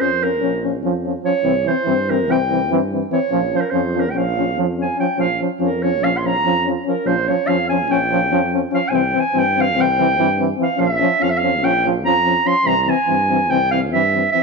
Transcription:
0.00 F2 F3 C#4 C5
0.22 F3 C#4 A#4
0.41 A#1 F3 C#4
0.64 F3 C#4
0.84 F2 F3 C#4
1.05 F3 C#4
1.24 F3 C#4 C#5
1.43 C2 E3 C4
1.66 E3 C4 C5
1.84 G2 E3 C4
2.08 E3 C4 A#4
2.29 C2 E3 C4 G5
2.51 E3 C4
2.71 G2 E3 C4
2.92 E3 C4
3.11 E3 C4 C#5
3.31 A#1 F3 C#4
3.54 F3 C#4 C5
3.61 A#4
3.70 F2 F3 C#4 C5
3.94 F3 C#4
4.00 A#4
4.10 G5
4.14 A#1 F3 C#4 F5
4.37 F3 C#4
4.57 F2 F3 C#4
4.78 F3 C#4 G#5
4.98 F3 C#4 G5
5.17 A#1 F3 C#4 F5
5.40 F3 C#4
5.60 F2 F3 C#4 A#4
5.82 F3 C#4 C#5
6.02 A#1 F3 C#4 F5
6.17 C6
6.24 F3 C#4 A#5
6.44 F2 F3 C#4
6.65 F3 C#4
6.85 F3 C#4 A#4
7.05 A#1 F3 C#4 C5
7.27 F3 C#4 C#5
7.47 F2 F3 C#4 F5
7.69 F3 C#4 G#5
7.89 A#1 F3 C#4 G5
8.12 F3 C#4
8.32 F2 F3 C#4
8.53 F3 C#4
8.72 F3 C#4 F5
8.88 C2 E3 C4 G#5
8.95 G5
9.13 E3 C4
9.20 G#5
9.34 G2 E3 C4
9.38 G5
9.57 E3 C4 F5
9.76 C2 E3 C4
9.81 G5
9.98 E3 C4
10.18 G2 E3 C4
10.38 E3 C4
10.57 E3 C4
10.63 F5
10.77 A#1 F3 C#4 F5
10.91 E5
11.00 F3 C#4
11.20 F2 F3 C#4 F5
11.30 E5
11.37 F5
11.42 F3 C#4
11.62 A#1 F3 C#4 G5
11.84 F3 C#4
12.05 F2 F3 C#4 A#5
12.26 F3 C#4
12.45 F3 C#4 C6
12.65 C2 E3 C4 A#5
12.82 A#5
12.87 E3 C4 G#5
13.07 G2 E3 C4
13.30 E3 C4
13.49 C2 E3 C4 G5
13.71 E3 C4 F5
13.92 G2 E3 C4 E5
14.14 E3 C4
14.32 E3 C4 E5

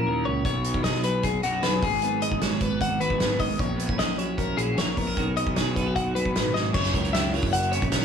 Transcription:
Already playing: A#2 F#3 C#4 E4 A#4
0.06 D#2 A#4
0.25 C#2 C#4 C#5
0.45 B1 B2 C#5, kick, closed hi-hat
0.64 D#4, closed hi-hat
0.74 kick
0.84 B1 G#4 D#5, snare, closed hi-hat
0.95 snare
1.03 F#3 F#4 B4, closed hi-hat
1.23 D#4 G#4, kick, closed hi-hat
1.43 B1 F#2 D#4 F#4, closed hi-hat
1.54 F#4
1.63 B1 G#4 B4, snare, closed hi-hat
1.82 G#1 G#2 G#4, kick, open hi-hat
2.02 B3, closed hi-hat
2.22 G#4 D#5, closed hi-hat
2.32 kick
2.41 G#1 G#3 F#4 C#5, snare, closed hi-hat
2.61 B3 B4, kick, closed hi-hat
2.81 D#3 F#4 F#5, kick, closed hi-hat
3.00 G#1 F#4 B4, closed hi-hat
3.10 G#4, kick
3.20 G#1 B3, snare, closed hi-hat
3.39 G#2 D#5, kick, open hi-hat
3.58 A#1 A#2 C#5, kick, closed hi-hat
3.77 B3, closed hi-hat
3.87 C#4, kick
3.98 A#1 G#4 D#5, snare, closed hi-hat
4.18 F#3 E4 C#5, closed hi-hat
4.37 C#4 A#4, kick, closed hi-hat
4.57 A#1 A#2 E4 G#4, closed hi-hat
4.77 A#1 A#4 C#5, snare, closed hi-hat
4.97 B3 A#4, kick, open hi-hat
5.07 C#4
5.17 B1 B2 F#3 D#4 F#4 A#4, kick, closed hi-hat
5.37 D#4 D#5, closed hi-hat
5.47 kick
5.56 B1 G#4 C#5, snare, closed hi-hat
5.76 F#3 D#4 B4, kick, closed hi-hat
5.87 F#4
5.96 D#4 F#5, kick, closed hi-hat
6.15 B1 F#2 F#4 B4, closed hi-hat
6.25 kick
6.35 G#1 A#2, snare, closed hi-hat
6.54 G#2 D#5, snare
6.74 F#1 F#2 E4 C#5, kick, crash
6.84 snare, closed hi-hat
6.94 C#2 A#4, kick, closed hi-hat
7.05 closed hi-hat
7.13 E4 E5, snare, closed hi-hat
7.33 F#3 A#4 C#5, open hi-hat
7.43 F#1, kick
7.53 E4 F#5, closed hi-hat
7.63 closed hi-hat
7.72 C#3 C#4 C#5, closed hi-hat
7.82 A#1, kick, closed hi-hat
7.92 A#4, snare, closed hi-hat

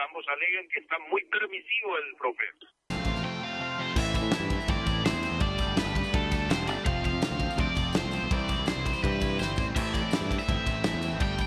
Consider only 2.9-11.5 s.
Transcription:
Already playing: F2 C3 F3 F5
2.90 A3 C4 F4
2.96 C2
3.05 A1 F2 C3 F3 A3 C4, kick, ride, tambourine
3.09 F4
3.15 snare
3.23 F2 C3 F3 A3 C4 F4 G5
3.41 F2 C3 F3 A3 C4 F4 F5
3.59 F2 C3 F3 A3 C4 F4
3.79 F2 C3 F3 A3 C4 F4 C5
3.96 A1 A2 E3 A3 C4 E4 E5, kick, crash
4.14 E3 E5, kick, ride, tambourine
4.22 A2
4.31 E3 A3 C4, snare, ride, tambourine
4.36 E4
4.40 G2
4.50 E3 A3 C4 E4, kick, ride
4.60 tambourine
4.67 G1 A2 E3 A3 C4 E4 D5, kick, ride
4.86 A1 A3 C4 E4, kick, ride, tambourine
5.03 E3 A3 C4 E4 C5, snare, ride, tambourine
5.13 E2
5.23 C4, ride, tambourine
5.31 E2, tambourine
5.40 G1 G3 A3 D4 G4 D5, kick, ride
5.58 G3, kick, ride, tambourine
5.66 G1
5.76 G3 A3 D4 G4 B4, snare, ride, tambourine
5.84 G1
5.95 G3 A3 D4 G4, kick, ride
6.04 tambourine
6.13 D2 G3 A3 D4 G4 A4, kick, ride
6.32 A3 D4 G4, kick, ride, tambourine
6.48 E1 G3 A3 D4 G4 C5, snare, ride, tambourine
6.67 G1 A3 D5, ride, tambourine
6.79 tambourine
6.84 F1 F2 C3 F3 A3 C4 F4 F5, kick, ride
7.04 F3 F5, kick, ride
7.13 F2
7.21 F3 A3 C4 F4, snare, ride, tambourine
7.31 D2
7.38 F3 A3 C4 F4, kick, ride
7.50 tambourine
7.56 D2 F2 C3 F3 A3 C4 F4, kick, ride
7.61 D5
7.75 F1 F3 A3 C4 F4, kick, ride, tambourine
7.93 F3 A3 C4, snare, ride, tambourine
7.97 F4 C5
8.04 C2
8.11 C4, ride, tambourine
8.21 B1, tambourine
8.31 C2 C3 E3 G3 C4 E4 D5, kick, ride, tambourine
8.39 tambourine
8.48 G3, kick, ride, tambourine
8.59 C2
8.66 E3 G3 C4 C5, snare, ride, tambourine
8.70 E4
8.77 C2
8.85 G3 C4 E4, kick, ride, tambourine
8.89 G3
8.93 tambourine
9.02 G2 C3 E3 C4 B4, kick, ride, tambourine
9.06 G3 C4 E4
9.12 tambourine
9.20 C4 E4, kick, ride, tambourine
9.24 G3
9.30 tambourine
9.39 G1 E3 G3 C4 E4 C5, snare, tambourine
9.49 tambourine
9.56 A1 C4, kick, tambourine
9.75 A1 A2 E3 A3 C4 E4 E5, kick, ride, crash
9.93 E3 D5, kick, ride, tambourine
10.02 A2
10.10 E3 A3 C4 E4, snare, ride, tambourine
10.21 G2
10.29 E3 C4 E4, kick, ride
10.33 A3
10.39 E5, tambourine
10.48 G1 A2 E3 A3 C4 E4, kick, ride
10.66 A1 A3 C4 E4, kick, ride, tambourine
10.84 E3 A3 C4, snare, ride, tambourine
10.88 E4
10.94 E2
11.02 C4, ride, tambourine
11.11 A1, tambourine
11.19 G1 G3 A3 D4 G4, kick, ride
11.23 G5
11.38 G3 G5, kick, ride, tambourine

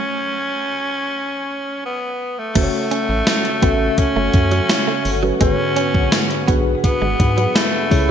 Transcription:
Already playing: C#4
1.86 B3
2.39 A3
2.55 F#1 C#3 A3 C#4 F#4 A4 C5 C#5 F#5 C#6, kick, closed hi-hat, crash
2.63 C#5
2.91 C#4, closed hi-hat
3.09 A1, muted clean electric guitar stroke
3.27 snare, closed hi-hat, tambourine
3.45 closed hi-hat
3.62 A1 B3 C#4 F#4 A4 E5, kick, closed hi-hat
3.98 C#4, kick, closed hi-hat
4.16 F#1 A3
4.34 F#2, muted clean electric guitar stroke, kick, closed hi-hat
4.51 F#3, closed hi-hat
4.69 snare, closed hi-hat, tambourine
4.87 A3
5.05 G1, muted clean electric guitar stroke, open hi-hat
5.23 F#3 C#4 F#4 A4 B4
5.40 G#1 G#2 D3 G#3 B3 C#4 F#4 G#4 B4 B5, kick, closed hi-hat
5.76 C#4, closed hi-hat
5.94 B1, muted clean electric guitar stroke, kick
6.12 snare, closed hi-hat, tambourine
6.31 closed hi-hat
6.47 B1 B3 D4 F#4 G#4 B4, kick, closed hi-hat
6.84 B3, kick, closed hi-hat
7.02 G#1 G#3
7.19 G#2, muted clean electric guitar stroke, kick, closed hi-hat
7.38 F#3, closed hi-hat
7.55 G#3 A3, snare, closed hi-hat, tambourine
7.90 C#2 C#3 G#3 C#4 E4 G#4 B4 C#5, muted clean electric guitar stroke, kick, open hi-hat

